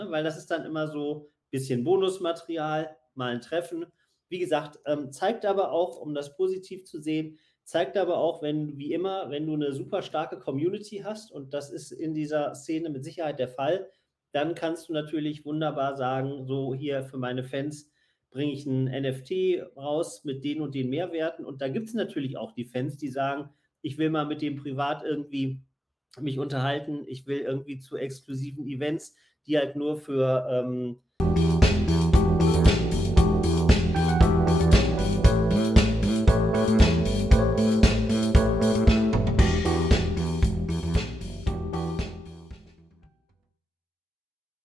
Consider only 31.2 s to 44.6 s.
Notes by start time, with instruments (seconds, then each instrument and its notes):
Already playing: fretless electric bass E1, tine electric piano E3 D4 F#4 G4
31.36 fretless electric bass E2, open hi-hat
31.50 closed hi-hat
31.62 fretless electric bass E1, kick, snare, closed hi-hat
31.88 fretless electric bass E2, open hi-hat
32.01 closed hi-hat
32.13 fretless electric bass E1, tine electric piano E3 D4 F#4 G4, kick, closed hi-hat
32.39 fretless electric bass E2, tine electric piano E3 D4 F#4 G4, open hi-hat
32.47 tine electric piano A4
32.53 fretless electric bass E2, closed hi-hat
32.64 fretless electric bass B1, kick, snare, closed hi-hat
32.91 fretless electric bass F#1, open hi-hat
33.05 closed hi-hat
33.16 fretless electric bass E1, tine electric piano E3 D4 F#4 G4, kick, closed hi-hat
33.43 fretless electric bass E2, open hi-hat
33.57 closed hi-hat
33.69 fretless electric bass E1, kick, snare, closed hi-hat
33.95 fretless electric bass E2, tine electric piano G5, open hi-hat
34.08 tine electric piano F#5, closed hi-hat
34.20 fretless electric bass E1, tine electric piano E3 D4 F#4 G4 E5, kick, closed hi-hat
34.46 fretless electric bass E2, tine electric piano E3 D4 F#4 G4, open hi-hat
34.60 fretless electric bass E2, tine electric piano D5, closed hi-hat
34.71 fretless electric bass B1, tine electric piano C#5, kick, snare, closed hi-hat
34.98 fretless electric bass G1, tine electric piano B4, open hi-hat
35.12 closed hi-hat
35.24 fretless electric bass A1, tine electric piano A3 G4 B4 C#5, kick, closed hi-hat
35.50 fretless electric bass A2, open hi-hat
35.64 closed hi-hat
35.76 fretless electric bass A1, kick, snare, closed hi-hat
36.02 fretless electric bass A2, open hi-hat
36.16 closed hi-hat
36.27 fretless electric bass A1, tine electric piano A3 G4 B4 C#5, kick, closed hi-hat
36.53 fretless electric bass A2, tine electric piano A3 G4 B4 C#5, open hi-hat
36.67 fretless electric bass A2, closed hi-hat
36.78 fretless electric bass E2, kick, snare, closed hi-hat
37.05 fretless electric bass G1, open hi-hat
37.19 closed hi-hat
37.31 fretless electric bass A1, tine electric piano A3 G4 B4 C5, kick, closed hi-hat
37.39 tine electric piano C#5
37.57 fretless electric bass A2, open hi-hat
37.71 closed hi-hat
37.83 fretless electric bass A1, kick, snare, closed hi-hat
38.09 fretless electric bass A2, open hi-hat
38.23 closed hi-hat
38.35 fretless electric bass A1, tine electric piano A3 G4 B4 C#5, kick, closed hi-hat
38.60 fretless electric bass A2, tine electric piano A3 G4 B4 C#5, open hi-hat
38.75 fretless electric bass A2, closed hi-hat
38.87 fretless electric bass A2, tine electric piano E5, kick, snare
39.13 fretless electric bass F#1, mid tom
39.27 floor tom
39.38 fretless electric bass E1, tine electric piano E3 D4 F#4 G4, kick, crash
39.64 fretless electric bass E2, tine electric piano E3 D4 F#4 G4, open hi-hat
39.91 fretless electric bass E1, kick, snare, closed hi-hat
40.17 fretless electric bass E2, open hi-hat
40.42 fretless electric bass E1, kick, closed hi-hat
40.69 fretless electric bass E2, open hi-hat
40.83 fretless electric bass E2
40.94 fretless electric bass B1, kick, snare, closed hi-hat
41.21 fretless electric bass F#1, open hi-hat
41.46 fretless electric bass E1, tine electric piano E3 D4 F#4 G4, kick, closed hi-hat
41.72 fretless electric bass E2, tine electric piano E3 D4 F#4 G4, open hi-hat
41.99 fretless electric bass E1, kick, snare, closed hi-hat
42.25 fretless electric bass E2, open hi-hat
42.51 fretless electric bass E1, kick, snare
42.66 snare
42.78 fretless electric bass E2
42.91 fretless electric bass E2, high tom
43.02 fretless electric bass B1, tine electric piano G5, kick, mid tom
43.29 fretless electric bass F#1, tine electric piano B4, floor tom
43.43 floor tom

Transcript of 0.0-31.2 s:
ne? weil das ist dann immer so ein bisschen Bonusmaterial, mal ein Treffen. Wie gesagt, ähm, zeigt aber auch, um das positiv zu sehen, zeigt aber auch, wenn, wie immer, wenn du eine super starke Community hast, und das ist in dieser Szene mit Sicherheit der Fall, dann kannst du natürlich wunderbar sagen, so hier für meine Fans bringe ich ein NFT raus mit den und den Mehrwerten. Und da gibt es natürlich auch die Fans, die sagen, ich will mal mit dem privat irgendwie mich unterhalten. Ich will irgendwie zu exklusiven Events, die halt nur für, ähm,